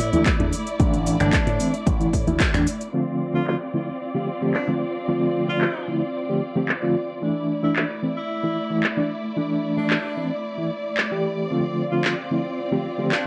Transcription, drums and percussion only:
0.13 closed hi-hat, shaker
0.26 kick, clap, closed hi-hat, shaker
0.40 closed hi-hat
0.53 open hi-hat, shaker
0.67 closed hi-hat, shaker
0.80 kick, closed hi-hat, shaker
0.94 closed hi-hat, shaker
1.06 open hi-hat, shaker
1.20 finger snap, closed hi-hat, shaker
1.33 kick, clap, closed hi-hat, shaker
1.47 closed hi-hat, shaker
1.60 open hi-hat, shaker
1.74 closed hi-hat, shaker
1.87 kick, closed hi-hat, shaker
2.01 closed hi-hat, shaker
2.13 kick, open hi-hat, shaker
2.28 closed hi-hat, shaker
2.40 kick, clap, closed hi-hat, shaker
2.54 finger snap, closed hi-hat, shaker
2.67 open hi-hat, shaker
2.81 closed hi-hat, shaker
2.94 crash
3.47 clap
4.54 clap
5.61 clap
6.69 clap
7.76 clap
8.83 clap
9.90 clap
10.97 clap
12.04 clap
13.12 clap

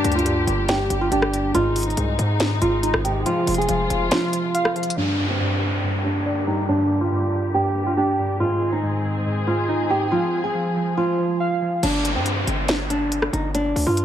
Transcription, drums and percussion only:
0.04 closed hi-hat
0.12 closed hi-hat
0.19 closed hi-hat
0.26 closed hi-hat
0.48 closed hi-hat
0.69 snare, closed hi-hat
0.90 closed hi-hat
1.12 closed hi-hat
1.22 cross-stick
1.34 closed hi-hat
1.55 closed hi-hat
1.76 closed hi-hat, open hi-hat
1.83 closed hi-hat
1.90 closed hi-hat
1.97 closed hi-hat
2.19 closed hi-hat
2.40 snare, closed hi-hat
2.62 closed hi-hat
2.83 closed hi-hat
2.94 cross-stick
3.05 closed hi-hat
3.26 closed hi-hat
3.47 closed hi-hat, open hi-hat
3.54 closed hi-hat
3.62 closed hi-hat
3.69 closed hi-hat
3.90 closed hi-hat
4.11 snare, closed hi-hat
4.33 closed hi-hat
4.55 closed hi-hat
4.65 cross-stick
4.76 closed hi-hat
4.83 closed hi-hat
4.90 closed hi-hat
11.83 closed hi-hat, crash
12.05 closed hi-hat
12.26 closed hi-hat
12.47 closed hi-hat
12.68 snare, closed hi-hat
12.90 closed hi-hat
13.12 closed hi-hat
13.22 cross-stick
13.34 closed hi-hat
13.55 closed hi-hat
13.76 open hi-hat
13.97 closed hi-hat

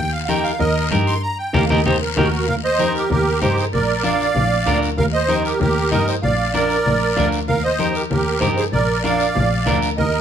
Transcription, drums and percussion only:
0.29 high conga, short guiro
0.45 short guiro
0.60 long guiro
0.92 high conga, short guiro
1.07 short guiro
1.54 low conga, long guiro
1.70 low conga, long guiro
1.86 low conga, long guiro
2.17 low conga, long guiro
2.48 high conga, low conga, long guiro
2.79 high conga, short guiro
2.95 short guiro
3.10 high conga, low conga, long guiro
3.42 high conga, low conga, short guiro
3.58 short guiro
3.73 high conga, low conga, long guiro
4.04 high conga, short guiro
4.20 short guiro
4.35 high conga, low conga, long guiro
4.67 high conga, short guiro
4.83 short guiro
4.98 high conga, low conga, long guiro
5.29 high conga, short guiro
5.45 short guiro
5.61 high conga, low conga, long guiro
5.92 high conga, low conga, short guiro
6.08 short guiro
6.23 high conga, low conga, long guiro
6.54 high conga, short guiro
6.70 short guiro
6.86 high conga, low conga, long guiro
7.17 high conga, short guiro
7.32 short guiro
7.48 high conga, low conga, long guiro
7.79 high conga, short guiro
7.95 short guiro
8.11 high conga, low conga, long guiro
8.42 high conga, low conga, short guiro
8.58 short guiro
8.73 high conga, low conga, long guiro
9.04 high conga, short guiro
9.20 short guiro
9.36 high conga, low conga, long guiro
9.67 high conga, low conga, short guiro
9.83 short guiro
9.98 high conga, low conga, long guiro

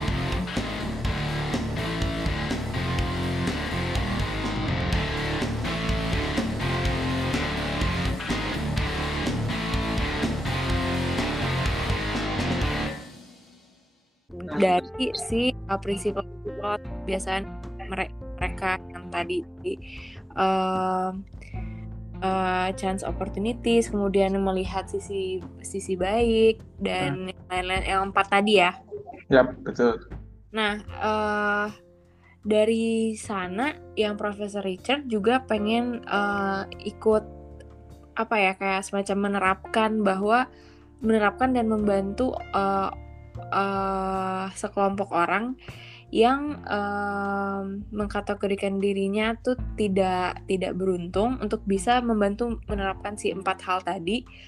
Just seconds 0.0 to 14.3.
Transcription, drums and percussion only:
0.08 kick, open hi-hat
0.32 kick, open hi-hat
0.56 snare, open hi-hat
0.80 open hi-hat
1.05 kick, open hi-hat
1.28 open hi-hat
1.53 snare, open hi-hat
1.78 open hi-hat
2.02 kick, open hi-hat
2.26 kick, open hi-hat
2.50 snare, open hi-hat
2.74 open hi-hat
2.98 kick, open hi-hat
3.23 open hi-hat
3.47 snare, open hi-hat
3.71 open hi-hat
3.95 kick, open hi-hat
4.19 kick, open hi-hat
4.44 snare
4.56 high tom
4.68 mid tom
4.80 floor tom
4.93 kick, open hi-hat
5.17 open hi-hat
5.41 snare, open hi-hat
5.65 open hi-hat
5.89 kick, open hi-hat
6.13 kick, open hi-hat
6.37 snare, open hi-hat
6.61 open hi-hat
6.85 kick, open hi-hat
7.09 open hi-hat
7.33 snare, open hi-hat
7.57 open hi-hat
7.81 kick, open hi-hat
8.05 kick, open hi-hat
8.30 snare, open hi-hat
8.54 open hi-hat
8.78 kick, open hi-hat
9.02 open hi-hat
9.26 snare, open hi-hat
9.50 open hi-hat
9.74 kick, open hi-hat
9.98 kick
10.22 snare, open hi-hat
10.46 open hi-hat
10.70 kick, open hi-hat
10.94 open hi-hat
11.18 snare, open hi-hat
11.42 open hi-hat
11.66 kick, open hi-hat
11.90 kick, open hi-hat
12.15 snare
12.39 snare
12.50 snare
12.62 kick, open hi-hat

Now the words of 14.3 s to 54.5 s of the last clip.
dari si uh, prinsip kebiasaan mereka yang tadi uh, uh, chance opportunities, kemudian melihat sisi sisi baik dan hmm. lain-lain yang empat tadi ya. Ya betul. Nah uh, dari sana yang Profesor Richard juga pengen uh, ikut apa ya kayak semacam menerapkan bahwa menerapkan dan membantu uh, uh, sekelompok orang yang um, mengkategorikan dirinya tuh tidak tidak beruntung untuk bisa membantu menerapkan si empat hal tadi